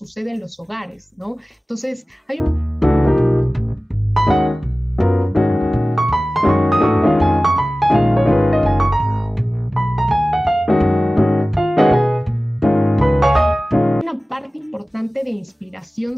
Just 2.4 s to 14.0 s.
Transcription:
2.46 upright bass D#2
2.82 upright bass C#2, grand piano E3 A3 D4 F#4
3.05 grand piano F3 A#3 D#4 G4
3.18 upright bass B1
3.55 upright bass A1
3.77 muted upright bass stroke
3.90 upright bass G#1
4.17 grand piano B5
4.27 upright bass D#2, grand piano D#3 G#3 C#4 F#4 F#5
4.63 upright bass B1
4.98 upright bass F#2, grand piano F#3 B3 F4 A#4
5.35 upright bass G#2, grand piano D#3 G#3 C#4 F#4
5.49 upright bass F#2
5.61 upright bass D#2
5.73 upright bass A#2
5.98 grand piano C#6
6.08 upright bass D#2
6.13 grand piano B5
6.36 grand piano C6
6.43 upright bass F#2, grand piano D#3 G#3 C#4 F#4
6.49 grand piano C#6
6.72 grand piano D#6
6.80 upright bass G#2, grand piano E3 A3 D4 F#4 C#6
6.95 upright bass F2
7.02 grand piano D#3 G#3 C#4 F4 E5
7.07 upright bass D#2, grand piano F5
7.20 upright bass F2, grand piano G#5
7.44 grand piano C#6
7.56 upright bass C#2, grand piano B5
7.82 grand piano G#5
7.90 upright bass A#1, grand piano D#3 G#3 C#4 F4
7.94 grand piano F5
8.17 grand piano C#5
8.25 upright bass G#1, grand piano D#3 G#3 C#4 F4
8.31 grand piano B4
8.53 grand piano D#5
8.63 upright bass F#1, grand piano G#5
8.80 grand piano C#6
8.92 grand piano A#5
9.00 upright bass G#1
9.37 upright bass A#1
9.72 upright bass B1
9.76 grand piano B5
9.98 grand piano A#5
10.08 upright bass D#2, grand piano G#5
10.33 grand piano F#5
10.44 upright bass F2, grand piano F5
10.68 grand piano D#3 G#3 C#4 F#4
10.80 upright bass F#2
11.16 upright bass G#2, grand piano D#3 G#3 C#4 F#4
11.53 upright bass D#3, grand piano F5
11.57 grand piano F4
11.77 grand piano D#3 G#3 C#4 F#4 G#4 B4 D#5 F#5
11.90 upright bass B2, grand piano G#4 B4 D#5 G#5
12.26 upright bass A#2
12.62 upright bass G#2, grand piano D#3 G#3 C#4 F4
12.98 upright bass C#2, grand piano B4 B5
13.22 grand piano C#5 F5 G#5 C#6
13.35 upright bass D#2, grand piano D#5 G#5 D#6
13.58 muted upright bass stroke
13.71 upright bass A#1, grand piano D#3 G#3 C#4 F4

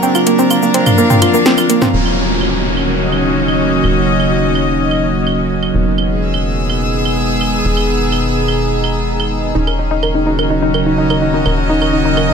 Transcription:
Already playing: ambient pad A#3, string section A#4
0.03 ambient pad D3 F3 F4, synth pluck C4 C5, string section D4, shaker
0.15 synth pluck F4 F5, claves, shaker
0.27 synth pluck A#3 A#4, closed hi-hat, shaker
0.39 synth pluck C4 C5, shaker
0.50 synth pluck F4 F5, claves, shaker
0.63 synth pluck A#3 A#4, shaker
0.74 synth pluck C4 C5, string section F5, closed hi-hat, shaker
0.86 synth pluck F4 F5, mid tom, claves, shaker
0.98 synth pluck A#3 A#4, shaker
1.10 synth pluck C4 C5, mid tom, shaker
1.22 synth pluck F4 F5, closed hi-hat, claves, shaker
1.34 synth pluck A#3 A#4, shaker
1.46 synth pluck C4 C5, snare, shaker
1.58 synth pluck F4 F5, claves, shaker
1.70 synth pluck A#3 A#4, closed hi-hat, shaker
1.82 synth pluck C4 C5, snare, mid tom, shaker
1.93 analog synth bass D#1, ambient pad C#3 F#3 A#3 D#4, synth drone D#3 D#4, string section C#4, downlifter
2.05 claves
2.10 string section F#4
2.41 claves
2.77 claves
3.03 string section D#5
3.12 claves
3.48 claves
3.84 analog synth bass D#1, claves
4.20 claves
4.55 claves
4.91 claves
5.27 claves
5.63 claves
5.74 analog synth bass E1, ambient pad B2 G#3, string section B3
5.98 claves
6.08 string section G#4
6.26 string section E6
6.34 claves
6.69 claves
7.05 claves
7.41 claves
7.65 analog synth bass E1
7.77 claves
8.12 claves
8.48 claves
8.84 claves
9.20 claves
9.55 analog synth bass D#1, ambient pad C#3 F#3 A#3 D#4, string section C#4, synth pluck D#4
9.67 synth pluck A#4, claves
9.79 synth pluck D#4
9.91 synth pluck D#4
10.03 synth pluck A#4, claves
10.15 synth pluck D#4
10.22 string section F#4
10.27 synth pluck D#4
10.39 synth pluck A#4, claves
10.50 synth pluck D#4
10.62 synth pluck D#4
10.74 synth pluck A#4, claves
10.86 synth pluck D#4, string section D#5
10.98 synth pluck D#4
11.10 synth pluck A#4, claves
11.22 synth pluck D#4
11.34 synth pluck D#4
11.46 analog synth bass D#1, ambient pad C#4, synth pluck A#4, claves
11.58 synth pluck D#4
11.70 synth pluck D#4
11.82 synth pluck A#4, claves
11.93 synth pluck D#4
12.05 synth pluck D#4
12.17 synth pluck A#4, claves
12.29 synth pluck D#4

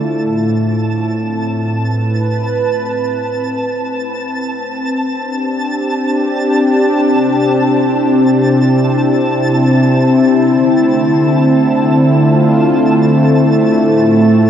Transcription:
Already playing: analog synth pad D3 A3 E4 F4 C5, synth texture A5
0.23 analog synth pad A2
0.90 analog synth pad C4
1.73 analog synth pad B4
5.14 analog synth pad D4 G4
7.06 analog synth pad C3
7.57 analog synth pad E4
10.49 analog synth pad D3
10.65 analog synth pad A3
12.03 analog synth pad F4
13.84 analog synth pad A2

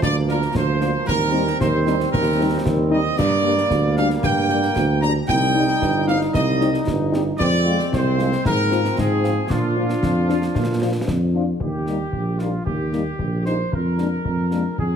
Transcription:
Already playing: trombone section F3
0.01 tuba D2, trombone section A#3, trumpet section D5, concert bass drum, snare
0.28 french horn section A#3 D4 F4, trumpet section A#4, snare
0.42 snare
0.55 tuba D2, trumpet section C5, concert bass drum, snare
0.81 french horn section A#3 D4 F4, snare
1.07 tuba D#2, trombone section G3 C4, trumpet section A#4, concert bass drum, snare
1.32 french horn section G3 C4 D#4
1.47 snare
1.59 tuba D#2, trumpet section C5, concert bass drum, snare
1.85 french horn section G3 C4 D#4, snare
2.00 snare
2.11 tuba D#2, trumpet section A#4, concert bass drum, snare
2.39 french horn section G3 C4 D#4
2.65 tuba D#2, concert bass drum, snare
2.90 french horn section G3 C4 D#4, trumpet section D#5
3.17 tuba G2, trombone section G3 A#3, trumpet section D5, concert bass drum, snare, crash
3.42 french horn section G3 A#3 D4
3.58 snare
3.70 tuba D2, concert bass drum, snare
3.96 french horn section G3 A#3 D4, trumpet section F5, snare
4.10 snare
4.22 tuba G2, trumpet section G5, concert bass drum, snare
4.49 french horn section G3 A#3 D4, snare
4.63 snare
4.75 tuba D2, concert bass drum, snare
5.00 french horn section G3 A#3 D4, trumpet section A#5, snare
5.27 tuba C2, trombone section G3 D#4, trumpet section G5, concert bass drum, snare
5.54 french horn section G3 C4 D#4
5.68 snare
5.82 tuba G1, concert bass drum, snare
6.06 french horn section G3 C4 D#4, trumpet section F5, snare
6.21 snare
6.33 tuba C2, trumpet section D#5, concert bass drum, snare
6.59 french horn section G3 C4 D#4, snare
6.74 snare
6.87 tuba G1, concert bass drum, snare
7.12 french horn section G3 C4 D#4, snare
7.38 tuba F2, trombone section G#3 C4, trumpet section D5, concert bass drum, snare, crash
7.65 french horn section G#3 C4 F4
7.79 snare
7.92 tuba C2, trumpet section C5, concert bass drum, snare
8.17 french horn section G#3 C4 F4, snare
8.32 snare
8.45 tuba G#2, trombone section F3, trumpet section A#4, concert bass drum, snare
8.71 french horn section F3 C4 F4, snare
8.85 snare
8.98 tuba G#2, trumpet section G#4, concert bass drum, snare
9.23 french horn section F3 C4 F4, snare
9.50 tuba A#2, trombone section F3 D4, trumpet section F4, concert bass drum, snare
9.76 french horn section F3 D4 F4
9.89 snare
10.03 tuba F2, concert bass drum, snare
10.28 french horn section F3 D4 F4, snare
10.42 snare
10.55 tuba A#2, concert bass drum, snare
10.80 french horn section F3 D4 F4
11.08 tuba F2, concert bass drum, snare
11.34 french horn section F3 D4 F4
11.60 tuba D#2, trumpet section G4, concert bass drum
11.87 french horn section G3 A#3 D#4, snare
12.12 tuba A#1, concert bass drum
12.38 french horn section G3 A#3 D#4, trumpet section F4, snare
12.64 tuba D#2, trumpet section G4, concert bass drum
12.93 french horn section G3 A#3 D#4, snare
13.19 tuba A#1, concert bass drum
13.44 french horn section G3 A#3 D#4, trumpet section C5, snare
13.72 tuba F2, trumpet section A#4, concert bass drum
13.98 french horn section G#3 A#3 D4, snare
14.25 tuba F2, concert bass drum
14.51 french horn section G#3 A#3 D4, snare
14.78 tuba F2, trumpet section G#4, concert bass drum

